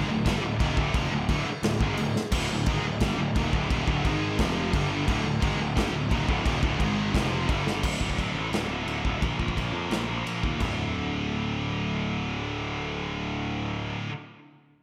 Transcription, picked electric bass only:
0.07 D1
0.26 G1
0.42 D1
0.60 D#1
0.77 D1
0.94 F1
1.12 D1
1.29 D1
1.47 muted picked electric bass stroke
1.63 D1
1.80 G#1
1.99 D1
2.32 D1
2.51 D1
2.67 G#1
2.85 D1
3.01 G1
3.18 D1
3.35 D#1
3.53 D1
3.71 D#1
3.87 D1
4.05 G#1
4.39 F1
4.73 G1
5.08 D1
5.26 D1
5.42 G#1
5.58 D1
5.77 G1
5.91 D1
6.11 D#1
6.29 D1
6.46 D#1
6.63 D1
6.79 G#1
7.14 F1
7.49 G1
7.84 D1
8.02 D1
8.18 D1
8.34 A1
8.52 D1
8.69 D1
8.86 D1
9.05 D1
9.23 A#1
9.40 A#1
9.57 A#1
9.72 F2
9.91 A#1
10.08 A#1
10.26 A#1
10.44 D#2
10.61 D1

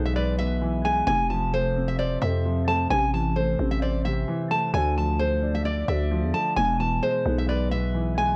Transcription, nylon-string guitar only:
0.06 E5
0.16 D5
0.39 E5
0.85 G#5
1.07 G#5
1.30 A5
1.54 C5
1.88 E5
1.99 D5
2.22 E5
2.68 A5
2.90 G#5
3.14 A5
3.36 C5
3.71 E5
3.82 D5
4.05 E5
4.51 A5
4.74 G#5
4.98 A5
5.19 C5
5.55 E5
5.65 D5
5.88 E5
6.34 A5
6.56 G#5
6.80 A5
7.03 C5
7.38 E5
7.49 D5
7.71 E5
8.18 G#5

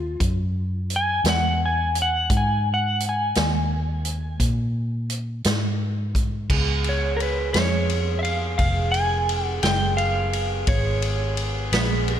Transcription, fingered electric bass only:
Already playing: D#2
0.20 F#2
1.24 E2
2.30 G#2
3.36 D#2
4.40 A#2
5.45 G#2
6.50 C#2
7.55 F2
8.59 F1
9.63 F#1
10.68 G#1
11.72 A#1

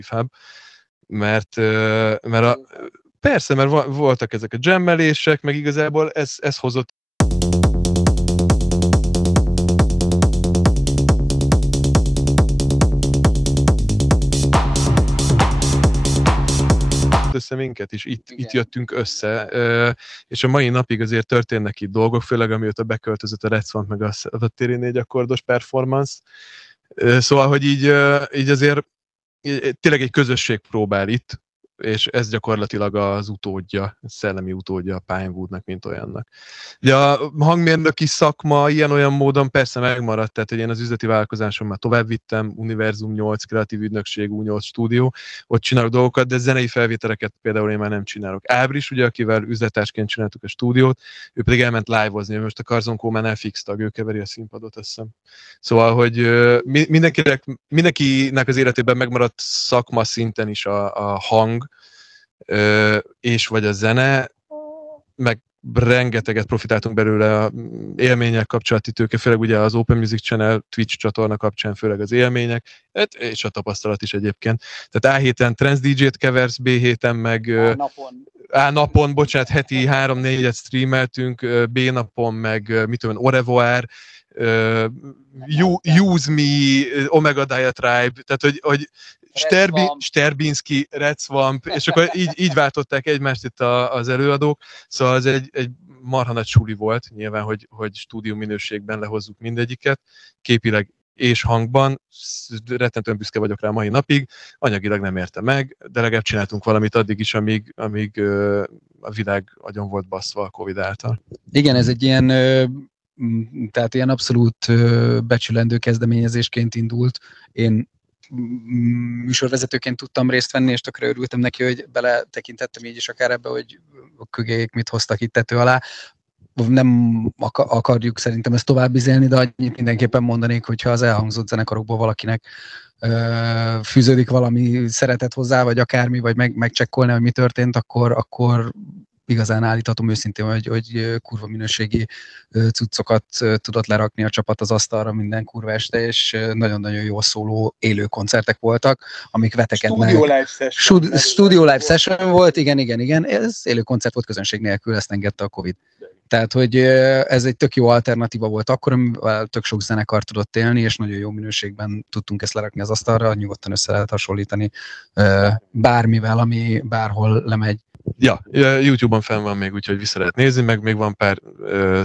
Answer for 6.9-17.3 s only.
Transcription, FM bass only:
7.31 F2
7.42 F2
7.53 F2
7.74 F2
7.85 F2
7.96 F2
8.17 F2
8.28 F2
8.39 F2
8.61 F2
8.72 F2
8.82 F2
9.04 F2
9.15 F2
9.25 F2
9.47 F2
9.58 F2
9.68 F2
9.90 F2
10.01 F2
10.12 F2
10.33 F2
10.44 F2
10.55 F2
10.76 C#2
10.87 C#2
10.98 C#2
11.19 C#2
11.30 C#2
11.41 C#2
11.63 C#2
11.73 C#2
11.84 C#2
12.06 C#2
12.17 C#2
12.27 C#2
12.49 C#2
12.60 C#2
12.71 C#2
12.92 C#2
13.03 C#2
13.14 C#2
13.35 C#2
13.46 C#2
13.57 C#2
13.79 G#1
13.89 G#1
14.00 C#2
14.22 C#2
14.32 C#2
14.43 C#2
14.65 C#2
14.76 C#2
14.86 C#2
15.08 C#2
15.19 C#2
15.30 C#2
15.51 C#2
15.62 C#2
15.73 C#2
15.94 C#2
16.05 C#2
16.16 C#2
16.38 C#2
16.48 C#2
16.59 C#2
16.81 C#2
16.92 C#2
17.02 C#2
17.24 C#2

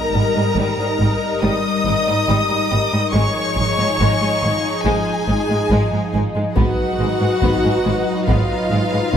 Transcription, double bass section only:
0.14 G#1
0.56 G#1
0.99 G#1
1.42 G#1
1.85 G#1
2.28 G#1
2.71 G#1
3.14 G#1
3.57 G#1
3.99 G#1
4.43 G#1
4.85 G#1
5.28 G#1
5.71 G#1
6.14 G#1
6.57 G#1
7.00 G#1
7.43 G#1
7.86 G#1
8.28 G#1
8.71 G#1

